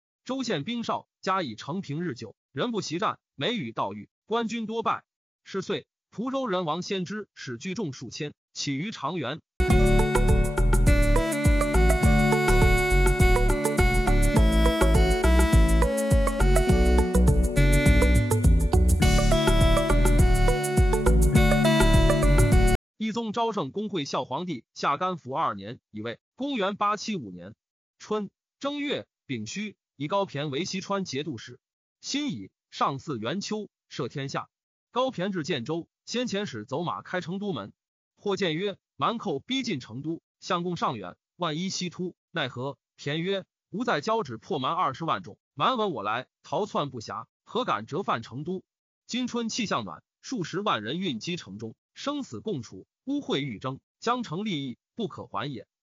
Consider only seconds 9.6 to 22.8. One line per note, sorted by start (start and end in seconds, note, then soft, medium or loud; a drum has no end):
9.68 10.02 D1 loud
9.68 11.98 D3 medium
9.68 11.99 A3 medium
9.68 9.79 F#4 medium
9.68 10.56 F#4 loud
9.68 12.00 F#4 medium
9.68 kick loud
9.68 shaker medium
9.73 9.79 C#5 medium
9.79 12.04 D5 medium
9.86 shaker soft
9.99 10.08 A4 medium
9.99 shaker medium
10.15 10.45 D1 medium
10.15 10.23 B4 medium
10.15 cross-stick loud
10.15 shaker medium
10.28 10.45 A4 medium
10.28 kick medium
10.28 shaker medium
10.45 shaker medium
10.57 10.88 E1 medium
10.57 cross-stick medium
10.57 shaker medium
10.73 cross-stick medium
10.73 shaker medium
10.87 11.19 D1 loud
10.87 11.18 D4 loud
10.87 kick loud
10.87 shaker medium
11.03 shaker medium
11.16 11.34 E4 loud
11.16 11.25 B4 medium
11.16 shaker medium
11.32 11.76 D4 medium
11.32 shaker loud
11.45 kick loud
11.45 shaker medium
11.61 11.68 D5 medium
11.61 shaker medium
11.74 11.95 A1 loud
11.74 13.20 F#4 loud
11.74 cross-stick medium
11.74 shaker medium
11.90 11.97 E5 medium
11.90 shaker loud
12.01 14.31 D3 medium
12.01 14.32 A3 medium
12.01 12.12 F#4 medium
12.01 14.33 F#4 medium
12.01 kick loud
12.01 shaker medium
12.06 14.33 D5 medium
12.19 shaker soft
12.32 12.49 A4 medium
12.32 shaker soft
12.48 12.78 D1 loud
12.48 12.56 B4 medium
12.48 cross-stick loud
12.48 shaker medium
12.61 12.78 A4 medium
12.61 kick medium
12.61 shaker medium
12.78 shaker medium
12.90 13.11 F#1 medium
12.90 shaker medium
13.06 cross-stick medium
13.06 shaker loud
13.20 13.52 D1 loud
13.20 13.51 F#4 loud
13.20 kick loud
13.20 shaker medium
13.36 13.43 B4 medium
13.36 shaker medium
13.49 13.78 D4 medium
13.49 cross-stick medium
13.49 shaker medium
13.65 13.72 A4 medium
13.65 shaker loud
13.78 13.99 E1 medium
13.78 14.09 F#4 loud
13.78 kick medium
13.78 cross-stick medium
13.78 shaker medium
13.94 shaker medium
14.07 14.28 D1 medium
14.07 14.38 D4 medium
14.07 14.16 F#4 medium
14.07 cross-stick medium
14.07 shaker medium
14.23 shaker loud
14.34 14.68 A1 loud
14.34 16.64 A3 medium
14.34 14.97 E4 loud
14.34 16.65 A4 medium
14.34 14.45 A4 medium
14.34 16.66 C#5 medium
14.34 kick loud
14.34 shaker medium
14.39 16.67 E5 medium
14.52 shaker soft
14.65 14.74 B4 medium
14.65 shaker medium
14.81 15.11 A1 loud
14.81 14.89 C#5 medium
14.81 cross-stick loud
14.81 shaker medium
14.94 15.23 F#4 loud
14.94 15.11 A4 medium
14.94 kick medium
14.94 shaker medium
15.10 shaker medium
15.23 15.44 B1 medium
15.23 15.84 E4 loud
15.23 cross-stick medium
15.23 shaker medium
15.39 cross-stick medium
15.39 shaker medium
15.53 15.85 A1 loud
15.53 kick loud
15.53 shaker medium
15.69 shaker medium
15.82 16.42 C#4 medium
15.82 15.91 B4 medium
15.82 shaker medium
15.98 shaker loud
16.11 kick loud
16.11 shaker medium
16.27 16.34 C#5 medium
16.27 shaker medium
16.40 16.61 F#1 medium
16.40 17.30 F#4 loud
16.40 cross-stick medium
16.40 shaker medium
16.56 16.63 E5 medium
16.56 shaker loud
16.67 17.01 B1 loud
16.67 18.97 B3 medium
16.67 18.98 F#4 medium
16.67 16.78 F#4 medium
16.67 18.99 A4 medium
16.67 kick loud
16.67 high tom medium
16.67 shaker medium
16.72 19.00 D5 medium
16.85 shaker soft
16.98 17.07 A4 medium
16.98 high tom medium
16.98 shaker medium
17.14 17.44 B1 loud
17.14 17.22 B4 medium
17.14 high tom medium
17.14 shaker medium
17.28 17.44 A4 medium
17.28 kick medium
17.28 mid tom medium
17.28 shaker medium
17.44 shaker medium
17.56 17.77 F#1 medium
17.56 18.40 D4 loud
17.56 mid tom medium
17.56 shaker medium
17.73 mid tom medium
17.73 shaker loud
17.86 18.18 B1 loud
17.86 kick loud
17.86 mid tom medium
17.86 shaker medium
18.02 18.09 B4 medium
18.02 shaker medium
18.15 mid tom medium
18.15 shaker medium
18.31 18.38 A4 medium
18.31 mid tom medium
18.31 shaker loud
18.44 18.65 A1 medium
18.44 kick medium
18.44 floor tom medium
18.44 shaker medium
18.60 shaker medium
18.73 18.94 B1 loud
18.73 18.82 F#4 medium
18.73 floor tom loud
18.73 shaker medium
18.89 floor tom medium
18.89 shaker medium
19.00 19.34 D1 loud
19.00 21.30 D3 medium
19.00 22.75 D3 medium
19.00 21.31 A3 medium
19.00 22.75 A3 medium
19.00 22.75 F#4 medium
19.00 19.33 F#4 loud
19.00 21.32 F#4 medium
19.00 kick loud
19.00 crash medium
19.00 shaker medium
19.05 21.33 D5 medium
19.18 19.26 D5 medium
19.18 shaker soft
19.31 19.91 E4 loud
19.31 19.40 E5 medium
19.31 shaker medium
19.47 19.77 D1 loud
19.47 cross-stick loud
19.47 shaker medium
19.61 kick medium
19.61 shaker medium
19.77 19.84 D5 medium
19.77 shaker medium
19.89 20.20 E1 medium
19.89 20.21 D4 medium
19.89 19.99 D5 medium
19.89 cross-stick medium
19.89 shaker medium
20.05 cross-stick medium
20.05 shaker loud
20.19 20.51 D1 loud
20.19 21.06 F#4 loud
20.19 kick loud
20.19 shaker medium
20.35 shaker medium
20.48 20.57 B4 medium
20.48 shaker medium
20.64 shaker loud
20.77 kick loud
20.77 shaker medium
20.93 21.00 A4 medium
20.93 shaker medium
21.06 21.27 A1 loud
21.06 21.15 B4 medium
21.06 cross-stick medium
21.06 shaker medium
21.22 shaker loud
21.33 22.75 D3 medium
21.33 22.75 A3 medium
21.33 21.63 F#4 loud
21.33 22.75 F#4 medium
21.33 kick loud
21.33 shaker medium
21.38 22.75 D5 medium
21.51 21.59 D5 medium
21.51 shaker soft
21.64 22.25 E4 loud
21.64 21.73 E5 medium
21.64 shaker medium
21.80 22.10 D1 loud
21.80 cross-stick loud
21.80 shaker medium
21.94 kick medium
21.94 shaker medium
22.10 22.17 D5 medium
22.10 shaker medium
22.23 22.43 F#1 medium
22.23 22.52 D4 medium
22.23 22.32 D5 medium
22.23 shaker medium
22.38 cross-stick medium
22.38 mid tom medium
22.38 shaker loud
22.52 22.75 D1 loud
22.52 22.75 F#4 loud
22.52 kick loud
22.52 shaker medium
22.68 shaker medium